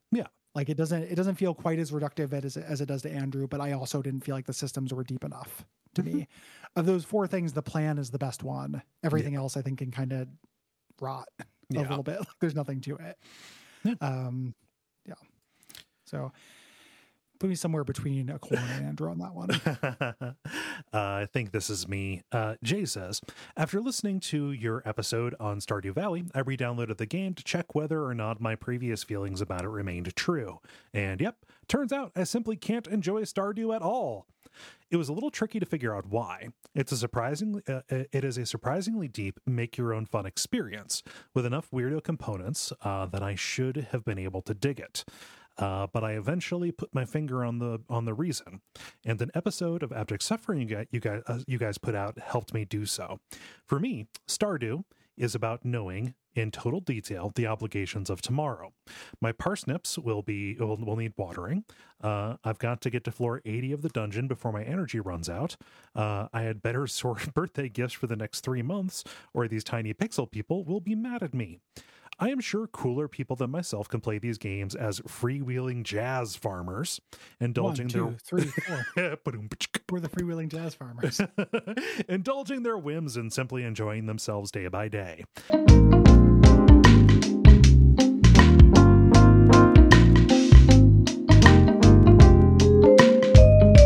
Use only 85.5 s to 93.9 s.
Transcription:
Already playing: vibraphone D#5
85.53 clean electric guitar D#4
85.66 fingered electric bass A1, reed electric piano G#3 C4 D#4, muted clean electric guitar stroke, kick, closed hi-hat
85.70 reed electric piano A#4
85.93 clean electric guitar F4
86.04 fingered electric bass A#1, reed electric piano G#3 C4 D4 F4, clean electric guitar A#3, kick, closed hi-hat
86.43 reed electric piano G#3 C4 C#4 G4, muted clean electric guitar stroke, kick, closed hi-hat
86.52 reed electric piano D4
86.68 clean electric guitar D4, kick
86.84 fingered electric bass G#1, clean electric guitar A#3, cross-stick, closed hi-hat
87.09 cross-stick
87.22 muted clean electric guitar stroke, closed hi-hat
87.45 fingered electric bass C2, clean electric guitar G#3, kick, cross-stick
87.60 fingered electric bass C2, closed hi-hat
87.99 clean electric guitar C4, closed hi-hat
88.23 fingered electric bass A#1, cross-stick, closed hi-hat
88.35 fingered electric bass D#2, reed electric piano G3 A#3 C#4, closed hi-hat
88.39 reed electric piano F4, cross-stick
88.60 kick
88.73 fingered electric bass G1, reed electric piano G3 A#3 C#4 F4, clean electric guitar C#4, closed hi-hat
89.11 fingered electric bass G#1, reed electric piano A#3 C4 D#4 F4, clean electric guitar F4, closed hi-hat
89.49 reed electric piano A#3 C4 D#4 F4, closed hi-hat
89.54 muted clean electric guitar stroke
89.76 clean electric guitar D#4, kick
89.91 fingered electric bass A#1, cross-stick, closed hi-hat
90.16 cross-stick
90.29 clean electric guitar C4, open hi-hat
90.52 fingered electric bass C2, kick, cross-stick
90.68 fingered electric bass G#1, clean electric guitar C4, closed hi-hat
91.07 muted clean electric guitar stroke, closed hi-hat
91.29 fingered electric bass G#1, clean electric guitar D#4, cross-stick, closed hi-hat
91.41 fingered electric bass F1, reed electric piano G#3 A#3 D#4, closed hi-hat
91.46 reed electric piano G4, cross-stick
91.68 clean electric guitar D#4
91.80 fingered electric bass G1, reed electric piano G#3 A#3 D#4, muted clean electric guitar stroke, closed hi-hat
91.84 reed electric piano F4
92.06 fingered electric bass G#1, clean electric guitar F4
92.19 fingered electric bass F1, reed electric piano G#3 C4 D4 G4, clean electric guitar F4, kick, closed hi-hat
92.60 vibraphone G#4, muted clean electric guitar stroke, closed hi-hat
92.84 clean electric guitar D4, vibraphone C5
92.98 clean electric guitar A#3, cross-stick, closed hi-hat
93.23 cross-stick
93.35 fingered electric bass G1, vibraphone D#5, muted clean electric guitar stroke, kick, closed hi-hat
93.62 clean electric guitar G#3
93.75 vibraphone D5, kick, closed hi-hat

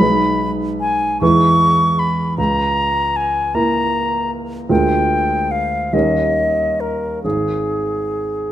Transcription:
Already playing: flute B5
0.00 grand piano B1 G#3 D#4 B4
0.81 flute G#5
1.21 grand piano E2 G#3 E4 B4, flute C#6
1.99 flute B5
2.38 grand piano C#2, flute A#5
3.16 flute G#5
3.55 grand piano A#3 E4 A#4, flute A#5
4.69 grand piano D2 G#3 F4 A#4, flute G5
5.51 flute F5
5.93 grand piano D#2 G3 C#4 A#4, flute D#5
6.80 flute A#4
7.24 grand piano G#1, flute G#4

